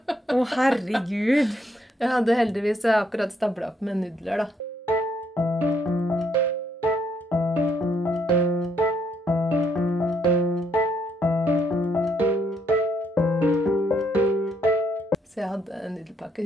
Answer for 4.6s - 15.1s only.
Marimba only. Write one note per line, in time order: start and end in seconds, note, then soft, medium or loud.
4.60 4.71 C5 medium
4.88 5.20 A4 medium
5.61 5.93 D4 medium
6.34 6.66 C5 medium
6.83 7.15 A4 medium
7.56 7.88 D4 medium
8.29 8.61 C5 medium
8.78 9.10 A4 medium
9.51 9.83 D4 medium
10.25 10.56 C5 medium
10.74 11.05 A4 medium
11.47 11.78 D4 medium
12.20 12.51 A#4 medium
12.69 13.00 A4 medium
13.42 13.74 D4 medium
14.15 14.47 A#4 medium
14.64 14.95 A4 medium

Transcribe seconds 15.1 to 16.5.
Så jeg hadde en nudelpakke.